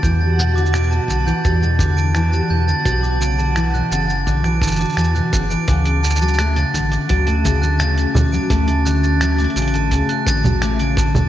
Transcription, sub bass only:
X:1
M:4/4
L:1/8
Q:1/4=85
K:D
V:1 name="Sub bass" clef=bass
E,,3 B,,, E,,3 E,, | B,,,3 F,,, B,,, F,,, E,, F,,, | D,,3 A,,, D,,3 D,, | D,,3 A,,, D,, A,,,3 |]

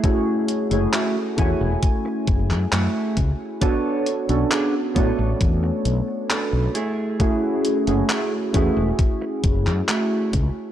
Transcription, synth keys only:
X:1
M:4/4
L:1/16
Q:1/4=67
K:F#m
V:1 name="Synth keys"
[A,CEFG]3 [A,CEFG] z2 [A,CEFg]8- [A,CEFg]2 | [B,DFAc]3 [B,CDFA] z2 [A,B,DFc]8 z2 | [A,CEFG]3 [A,CEFG] z2 [A,CEFG]8- [A,CEFG]2 |]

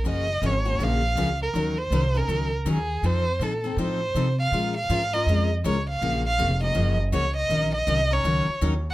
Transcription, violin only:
X:1
M:4/4
L:1/8
Q:"Swing" 1/4=161
K:Gblyd
V:1 name="Violin"
e2 d2 f3 B- | B c2 B2 z A2 | c2 =A2 c3 f- | f f2 e2 z d f- |
f f2 e2 z d e- | e e2 d3 z2 |]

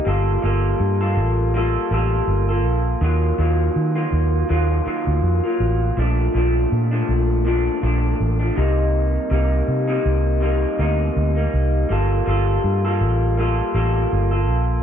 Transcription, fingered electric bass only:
X:1
M:4/4
L:1/16
Q:"Swing 16ths" 1/4=81
K:Bb
V:1 name="Fingered electric bass" clef=bass
G,,,2 G,,,2 G,,2 A,,,4 A,,,2 G,,,2 B,,,2 | E,,2 E,,2 E,2 E,,2 E,,2 z D,, F,, z A,,,2 | B,,,2 B,,,2 B,,2 B,,,4 B,,,2 A,,,2 C,,2- | C,,2 C,,2 C,2 C,,4 D,,2 D,,2 C,,2 |
G,,,2 G,,,2 G,,2 A,,,4 A,,,2 G,,,2 B,,,2 |]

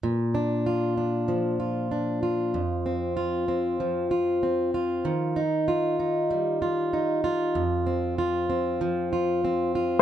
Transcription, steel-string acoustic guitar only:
X:1
M:4/4
L:1/8
Q:"Swing 16ths" 1/4=96
K:Bblyd
V:1 name="Steel-string acoustic guitar"
B,, D F D F, F D F | F,, C F C F, F C F | _E, _E F E G, F E F | F,, C F C F, F C F |]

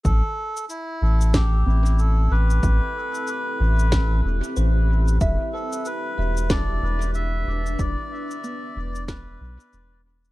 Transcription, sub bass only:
X:1
M:4/4
L:1/8
Q:"Swing 16ths" 1/4=93
K:Am
V:1 name="Sub bass" clef=bass
A,,, z2 A,,,2 A,,,2 A,,, | A,,, z2 A,,,2 E,,, A,,,2 | E,,, z2 E,,,2 E,,,2 E,,, | E,,, z2 E,,,2 B,,, E,,,2 |]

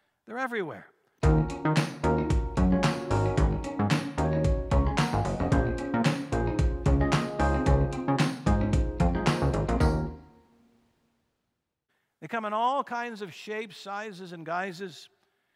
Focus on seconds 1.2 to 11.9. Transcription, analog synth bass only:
X:1
M:4/4
L:1/16
Q:"Swing 16ths" 1/4=112
K:Ebdor
V:1 name="Analog synth bass" clef=bass
E,,2 z E, z2 E,,2 z2 G,,2 z2 A,,,2 | A,,,2 z A,, z2 E,,3 z D,,2 z A,,, G,,, F,,, | B,,,2 z B,, z2 B,,,2 z2 D,,2 z2 D,,2 | D,,2 z D, z2 A,,3 z F,,2 z D,, A,,, B,,, |
E,,2 z12 z2 |]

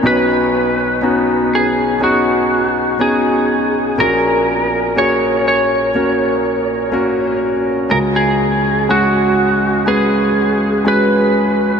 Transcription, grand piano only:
X:1
M:4/4
L:1/8
Q:1/4=61
K:F#
V:1 name="Grand piano"
[B,CDF]2 [B,CDF]2 [B,CDG]2 [B,CDF]2 | [A,CFG]2 [A,CFG]2 [A,CFA]2 [A,CFA]2 | [G,CFG]2 [G,CFG]2 [G,CFB]2 [G,CFG]2 |]
V:2 name="Grand piano" clef=bass
[B,,,B,,]8 | [A,,,A,,]8 | [C,,C,]8 |]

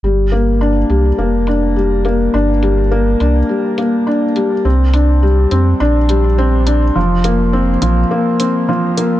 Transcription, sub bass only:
X:1
M:4/4
L:1/8
Q:1/4=104
K:Gm
V:1 name="Sub bass" clef=bass
G,,,3 C,, F,,,4 | G,,,3 C,, z4 | C,,3 F,, B,,,4 | F,,,3 B,,, z4 |]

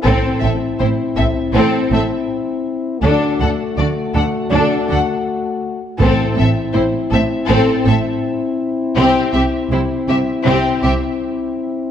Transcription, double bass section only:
X:1
M:4/4
L:1/8
Q:1/4=81
K:Ador
V:1 name="Double bass section" clef=bass
A,,, A,,, A,,, A,,, A,,, A,,, z2 | D,, D,, D,, D,, D,, D,, z2 | A,,, A,,, A,,, A,,, A,,, A,,, z2 | C,, C,, C,, C,, C,, C,, z2 |]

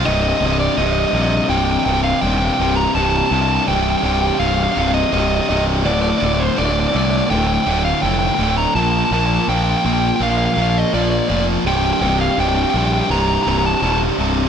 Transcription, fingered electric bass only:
X:1
M:4/4
L:1/8
Q:1/4=83
K:Cdor
V:1 name="Fingered electric bass" clef=bass
C,,, C,,, C,,, B,,, C,,, C,,, E,,, C,,, | C,,, C,, C,,, C,,, C,,, C,,, C,,, C,,, | D,,, D,,, D,,, C,, D,,, D,,, F,,, D,,, | B,,, B,,, B,,, B,,, B,,, B,,, B,,, F,,, |
C,,, C,,, C,,, B,,, C,,, C,,, E,,, C,,, |]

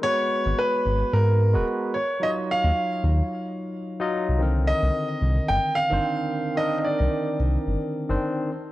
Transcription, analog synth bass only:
X:1
M:4/4
L:1/16
Q:"Swing 16ths" 1/4=110
K:Cphr
V:1 name="Analog synth bass" clef=bass
z3 A,,, z2 A,,, z A,,3 E,,, z4 | z3 E,, z2 E,, z8 C,,- | C,,2 z C,, z2 C,, z G,,, z2 G,,, z4 | z3 C,, z2 C,, z G,,, z2 G,,, z4 |]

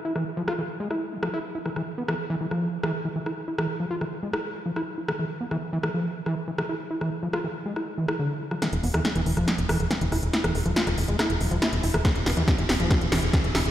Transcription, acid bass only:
X:1
M:4/4
L:1/16
Q:1/4=140
K:none
V:1 name="Acid bass" clef=bass
E E, z F, F E, z ^G, E2 E, F, E z E E, | E, z B, E, z E, E, F,2 E, E, z E, E, E z | E E, z F, F E, z ^G, E2 E, F, E z E E, | E, z B, E, z E, E, F,2 E, E, z E, E, E z |
E E, z F, F E, z ^G, E z E, E D,2 B, F, | E, z B, E, z E, E, F,2 E, E, z E, E, E z | E E, z F, F E, z ^G, E2 E, F, E z E E, | E, z B, E, z E, E, F,2 E, E, z E, E, E z |]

